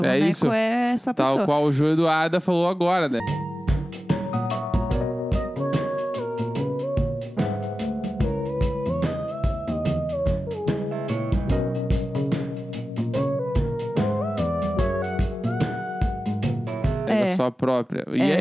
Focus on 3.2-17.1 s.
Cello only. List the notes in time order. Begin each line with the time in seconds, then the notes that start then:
Already playing: G#2
4.10 A#2
4.33 A#2
4.74 A#2
4.91 B2
5.56 C#3
6.15 A#2
6.39 A#2
6.56 C#3
6.97 A#2
7.38 G#2
7.79 D2
8.20 C#2
8.86 E2
9.44 D#2
9.68 D#2
9.85 E2
10.27 F#2
11.09 A#2
11.50 B2
12.15 C#3
12.74 A#2
12.98 A#2
13.15 C#3
13.56 A#2
13.97 G#2
14.38 E2
14.79 F#2
15.44 A#2
16.01 G#2
16.25 G#2
16.43 A#2
16.84 B2